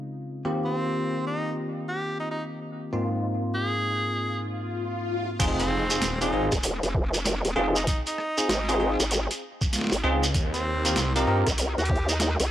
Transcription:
Already playing: tine electric piano C#3 G#3 C4 D#4 F4
0.45 tine electric piano D#3 A#3 C4 F4 G4
0.65 tenor saxophone C4
1.27 tenor saxophone D#4
1.89 tenor saxophone G4
2.20 tenor saxophone D#4
2.31 tenor saxophone D#4
2.93 tine electric piano G#2 A#3 C4 D#4 F4
3.54 tenor saxophone G#4
4.16 swell
5.40 detuned saw bass F1, tine electric piano C4 D#4 F4 G#4, kick, closed hi-hat, crash, impact, shekere
5.60 tenor saxophone C4, closed hi-hat, shekere
5.71 cross-stick
5.90 tine electric piano C4 D#4 F4 G#4, closed hi-hat, shekere
6.02 detuned saw bass D#1, snare, closed hi-hat, shekere
6.21 tine electric piano C4 D#4 F4 G#4, tenor saxophone D#4, closed hi-hat, shekere
6.33 detuned saw bass G#1, tine electric piano C4 D#4 F4 G#4
6.52 wobble bass D#1, kick, cross-stick, closed hi-hat, shekere
6.63 closed hi-hat, shekere
6.83 wobble bass F1, closed hi-hat, shekere
6.95 kick
7.14 cross-stick, closed hi-hat, shekere
7.25 snare, closed hi-hat, shekere
7.45 wobble bass D#1, closed hi-hat, shekere
7.56 wobble bass F1, tine electric piano C4 D#4 F4 G#4
7.76 tenor saxophone D#4, closed hi-hat, shekere
7.87 tenor saxophone D#4, kick, closed hi-hat, shekere
8.06 tenor saxophone D#4, closed hi-hat, shekere
8.18 cross-stick
8.38 tine electric piano C4 D#4 F4 G#4, closed hi-hat, shekere
8.49 wobble bass G#1, snare, closed hi-hat, shekere
8.69 tine electric piano C4 D#4 F4 G#4, closed hi-hat, shekere
8.80 tine electric piano C4 D#4 F4 G#4
9.00 wobble bass G#1, cross-stick, closed hi-hat, shekere
9.11 closed hi-hat, shekere
9.31 closed hi-hat, shekere
9.61 kick, closed hi-hat, shekere
9.73 snare, closed hi-hat, shekere
9.76 snare
9.79 snare
9.81 snare
9.84 snare
9.87 snare
9.90 wobble bass G#1, snare, closed hi-hat, shekere
10.04 detuned saw bass C#2, tine electric piano C4 D#4 F4 G#4
10.23 closed hi-hat, shekere
10.35 detuned saw bass D#2, kick, closed hi-hat, shekere
10.54 tenor saxophone C4, closed hi-hat, shekere
10.85 tine electric piano C4 F4 G4 A#4, closed hi-hat, shekere
10.96 detuned saw bass C2, snare, closed hi-hat, shekere
11.15 tine electric piano C4 F4 G4 A#4, tenor saxophone D#4, closed hi-hat, shekere
11.27 detuned saw bass G2, tine electric piano C4 F4 G4 A#4
11.47 wobble bass C2, kick, cross-stick, closed hi-hat, shekere
11.58 closed hi-hat, shekere
11.78 wobble bass D#2, tenor saxophone G4, closed hi-hat, shekere
11.85 closed hi-hat
11.90 kick
11.96 closed hi-hat
12.09 tenor saxophone D#4, cross-stick, closed hi-hat, shekere
12.20 tenor saxophone D#4, snare, closed hi-hat, shekere
12.40 wobble bass C2, closed hi-hat, shekere

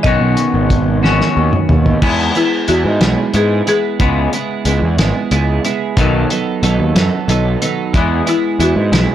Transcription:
0.03 picked electric bass B1, clean electric guitar B2 D#3 B3 C#4 F#4, marimba D#5, kick, closed hi-hat
0.21 picked electric bass B1
0.37 closed hi-hat
0.54 picked electric bass G#1
0.70 kick, closed hi-hat
1.03 clean electric guitar B2 D#3 B3 C#4 F#4, snare
1.21 snare
1.37 picked electric bass D#2
1.53 mid tom
1.69 picked electric bass D#2, mid tom
1.86 floor tom
2.02 picked electric bass E2, clean electric guitar E3 G#3 B3 E4 G#4, kick, crash
2.35 clean electric guitar E3 G#3 B3 E4 G#4, marimba E4, closed hi-hat
2.68 picked electric bass E2, clean electric guitar E3 G#3 B3 E4 G#4, marimba F#4, closed hi-hat
2.85 picked electric bass G#2
3.01 picked electric bass B1, clean electric guitar E3 G#3 B3 E4 G#4, snare, closed hi-hat
3.34 picked electric bass G#2, clean electric guitar E3 G#3 B3 E4 G#4, marimba G#4, closed hi-hat
3.67 clean electric guitar E3 G#3 B3 E4 G#4, marimba G#4, closed hi-hat
4.00 picked electric bass C#2, clean electric guitar C#3 G#3 B3 E4 G#4, kick, closed hi-hat
4.33 clean electric guitar C#3 G#3 B3 E4 G#4, closed hi-hat
4.65 picked electric bass C#2, clean electric guitar C#3 G#3 B3 E4 G#4, closed hi-hat
4.82 picked electric bass E2
4.98 picked electric bass G#1, clean electric guitar C#3 G#3 B3 E4 G#4, snare, closed hi-hat
5.31 picked electric bass C#2, clean electric guitar C#3 G#3 B3 E4 G#4, closed hi-hat
5.65 clean electric guitar C#3 G#3 B3 E4 G#4, closed hi-hat
5.97 picked electric bass B1, clean electric guitar B2 D#3 F#3 B3 D#4 A4, kick, closed hi-hat
6.30 clean electric guitar B2 D#3 F#3 B3 D#4 A4, closed hi-hat
6.63 picked electric bass B1, clean electric guitar B2 D#3 F#3 B3 D#4 A4, closed hi-hat
6.79 picked electric bass D#2
6.95 picked electric bass F#2, clean electric guitar B2 D#3 F#3 B3 D#4 A4, snare, closed hi-hat
7.28 picked electric bass B1, clean electric guitar B2 D#3 F#3 B3 D#4 A4, closed hi-hat
7.62 clean electric guitar B2 D#3 F#3 B3 D#4 A4, closed hi-hat
7.93 picked electric bass E2, clean electric guitar E3 G#3 B3 E4 G#4, kick, closed hi-hat
8.26 clean electric guitar E3 G#3 B3 E4 G#4, marimba E4, closed hi-hat
8.59 picked electric bass E2, clean electric guitar E3 G#3 B3 E4 G#4, marimba F#4, closed hi-hat
8.76 picked electric bass G#2
8.92 picked electric bass B1, clean electric guitar E3 G#3 B3 E4 G#4, snare, closed hi-hat

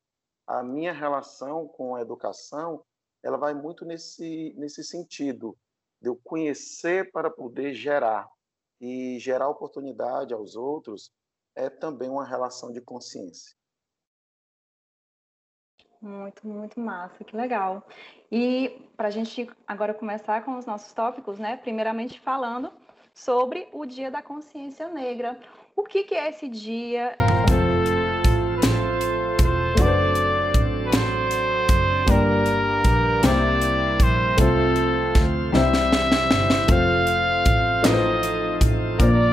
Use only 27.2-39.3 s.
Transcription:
Already playing: double bass G1, grand piano F3 C4 F4 C5 F5 G5, tonewheel organ F3 C4 C5, trumpet A#4
27.28 floor tom
27.44 double bass F1, tonewheel organ F3 A3 C4 G#4, grand piano G#3 C4, kick, closed hi-hat
27.49 french horn section F3 A3 C4 F4, grand piano A3 F4 C5, trumpet A4
27.54 tonewheel organ A4
27.86 closed hi-hat
28.24 double bass A1, kick, closed hi-hat
28.57 trumpet B4
28.62 double bass A1, trumpet C5, snare, closed hi-hat
29.01 closed hi-hat
29.39 double bass E1, kick, closed hi-hat
29.43 trumpet C5
29.75 double bass F#1, tonewheel organ F#3 C4 D4 A4, grand piano A3 D4, french horn section D4 F#4, kick, closed hi-hat
29.79 grand piano F#4 B4, trumpet D5
29.88 grand piano C5
30.15 closed hi-hat
30.54 double bass A1, kick, closed hi-hat
30.86 trumpet B4
30.92 double bass A1, trumpet C5, snare, closed hi-hat
31.31 closed hi-hat
31.69 double bass F#1, kick, closed hi-hat
32.06 double bass G1, grand piano G2 A#3 D4 G4 D5, french horn section G3 A#3 D4 G4, tonewheel organ G3 A#3 D4 A#4, kick, closed hi-hat
32.11 trumpet A#4
32.46 closed hi-hat
32.84 double bass A#1, kick, closed hi-hat
33.22 double bass C2, grand piano C3 A#3 D4 G4 C5, tonewheel organ G3 C4 E4 A#4, french horn section G3 C4 E4, trumpet D5, snare, closed hi-hat
33.30 grand piano E4
33.62 closed hi-hat
34.00 double bass A#1, trumpet C5, kick, closed hi-hat
34.37 double bass C2, grand piano C3 A3 C4 F4 C5, french horn section F3 A3 F4, tonewheel organ A3 C4 F4 C5, trumpet A4, kick, closed hi-hat
34.76 closed hi-hat
35.15 double bass D2, kick, snare, closed hi-hat
35.52 double bass C2, grand piano C3 G3 C4 D#4 C5, french horn section E3 G3 E4, tonewheel organ G3 C4 E4 C5, trumpet E5, snare
35.61 grand piano E4
35.73 snare
35.93 snare
36.12 snare
36.31 double bass G1, snare
36.50 snare
36.68 double bass F1, french horn section F3 A3 F4, grand piano A3 C4 F4 C5, tonewheel organ A3 C4 F4 C5, trumpet F5, kick, closed hi-hat
37.07 closed hi-hat
37.46 double bass A1, kick, closed hi-hat
37.83 double bass A1, grand piano A2 A3 D#4 F4 B4, tonewheel organ F3 C4 D#4 A4, french horn section D#4, trumpet D#5, snare, clap, closed hi-hat
37.93 grand piano C5
38.23 closed hi-hat
38.61 double bass A1, kick, closed hi-hat
38.98 double bass A#1, grand piano A#2 A#3 D4 F4 C5, french horn section D3 A#3 D4, tonewheel organ F3 A#3 D4 A#4, trumpet D5, kick, closed hi-hat
39.08 grand piano D5

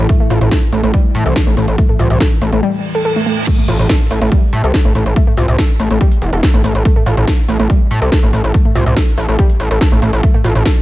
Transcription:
Already playing: ambient pad A2 E3
0.09 synth arpeggio sound A3, kick, closed hi-hat
0.20 synth arpeggio sound A3
0.30 analog synth bass A1, synth arpeggio sound F4, mid tom, open hi-hat
0.41 analog synth bass A1, closed hi-hat, mid tom
0.51 synth arpeggio sound A4, kick, snare, closed hi-hat
0.72 analog synth bass A1, synth arpeggio sound A3, open hi-hat
0.83 analog synth bass A1, synth arpeggio sound A3, closed hi-hat
0.94 synth arpeggio sound G3, kick, closed hi-hat
1.15 analog synth bass A2, open hi-hat
1.26 analog synth bass C2, synth arpeggio sound A4, closed hi-hat
1.36 synth arpeggio sound A4, kick, snare, closed hi-hat
1.47 analog synth bass A1, synth arpeggio sound A3
1.57 analog synth bass A1, synth arpeggio sound A3, mid tom, open hi-hat
1.68 analog synth bass A1, closed hi-hat
1.78 synth arpeggio sound A3, kick, closed hi-hat
1.89 synth arpeggio sound A3, mid tom
1.99 analog synth bass C2, synth arpeggio sound F4, mid tom, open hi-hat
2.10 analog synth bass C2, closed hi-hat, mid tom
2.20 synth arpeggio sound A4, kick, snare, closed hi-hat
2.42 analog synth bass A1, synth arpeggio sound A3, open hi-hat
2.52 analog synth bass A1, synth arpeggio sound A3, closed hi-hat
2.63 synth arpeggio sound G3, reverse cymbal
2.95 synth arpeggio sound A4
3.05 synth arpeggio sound A4
3.16 synth arpeggio sound A3
3.26 synth arpeggio sound A3
3.47 synth arpeggio sound A3, kick, closed hi-hat, crash, impact
3.58 synth arpeggio sound A3, mid tom
3.68 analog synth bass A1, synth arpeggio sound F4, mid tom, open hi-hat
3.79 analog synth bass A1, closed hi-hat, mid tom
3.89 synth arpeggio sound A4, kick, snare, closed hi-hat
4.11 analog synth bass A1, synth arpeggio sound A3, open hi-hat
4.22 analog synth bass A1, synth arpeggio sound A3, closed hi-hat
4.32 synth arpeggio sound G3, kick, closed hi-hat
4.53 analog synth bass A2, open hi-hat
4.64 analog synth bass C2, synth arpeggio sound A4, closed hi-hat
4.74 synth arpeggio sound A4, kick, snare, closed hi-hat
4.85 analog synth bass A1, synth arpeggio sound A3, mid tom
4.95 analog synth bass A1, synth arpeggio sound A3, mid tom, open hi-hat
5.06 analog synth bass A1, closed hi-hat
5.16 synth arpeggio sound A3, kick, closed hi-hat
5.27 synth arpeggio sound A3, mid tom
5.37 analog synth bass C2, synth arpeggio sound F4, mid tom, open hi-hat
5.48 analog synth bass C2, closed hi-hat, mid tom
5.58 synth arpeggio sound A4, kick, snare, closed hi-hat
5.80 analog synth bass A1, synth arpeggio sound A3, open hi-hat
5.91 analog synth bass A1, synth arpeggio sound A3, closed hi-hat
6.01 synth arpeggio sound G3, kick, closed hi-hat
6.12 open hi-hat
6.22 analog synth bass E1, open hi-hat
6.33 analog synth bass E1, synth arpeggio sound A4, closed hi-hat
6.43 synth arpeggio sound A4, kick, snare, closed hi-hat
6.54 analog synth bass A1, synth arpeggio sound A3, mid tom
6.64 analog synth bass A1, synth arpeggio sound A3, mid tom, open hi-hat
6.75 analog synth bass A1, closed hi-hat
6.85 synth arpeggio sound A3, kick, closed hi-hat
6.96 synth arpeggio sound A3, mid tom
7.06 analog synth bass A1, synth arpeggio sound F4, mid tom, open hi-hat
7.17 analog synth bass A1, closed hi-hat, mid tom
7.27 synth arpeggio sound A4, kick, snare, closed hi-hat
7.49 analog synth bass A1, synth arpeggio sound A3, open hi-hat
7.59 analog synth bass A1, synth arpeggio sound A3, closed hi-hat
7.70 synth arpeggio sound G3, kick, closed hi-hat
7.91 analog synth bass A2, open hi-hat
8.02 analog synth bass C2, synth arpeggio sound A4, closed hi-hat
8.12 synth arpeggio sound A4, kick, snare, closed hi-hat
8.23 analog synth bass A1, synth arpeggio sound A3, mid tom
8.33 analog synth bass A1, synth arpeggio sound A3, mid tom, open hi-hat
8.44 analog synth bass A1, closed hi-hat
8.54 synth arpeggio sound A3, kick, closed hi-hat
8.65 synth arpeggio sound A3, mid tom
8.75 analog synth bass C2, synth arpeggio sound F4, mid tom, open hi-hat
8.86 analog synth bass C2, closed hi-hat, mid tom
8.97 synth arpeggio sound A4, kick, snare, closed hi-hat
9.18 analog synth bass A1, synth arpeggio sound A3, open hi-hat
9.29 analog synth bass A1, synth arpeggio sound A3, closed hi-hat
9.39 synth arpeggio sound G3, kick, closed hi-hat
9.50 open hi-hat
9.60 analog synth bass A1, open hi-hat
9.71 analog synth bass A1, synth arpeggio sound A4, closed hi-hat
9.81 synth arpeggio sound A4, kick, snare, closed hi-hat
9.92 analog synth bass A1, synth arpeggio sound A3, mid tom
10.02 analog synth bass A1, synth arpeggio sound A3, mid tom, open hi-hat
10.13 analog synth bass A1, closed hi-hat
10.23 synth arpeggio sound A3, kick, closed hi-hat
10.34 synth arpeggio sound A3, mid tom
10.44 analog synth bass A1, synth arpeggio sound F4, mid tom, open hi-hat
10.55 analog synth bass A1, closed hi-hat, mid tom
10.65 synth arpeggio sound A4, kick, snare, closed hi-hat

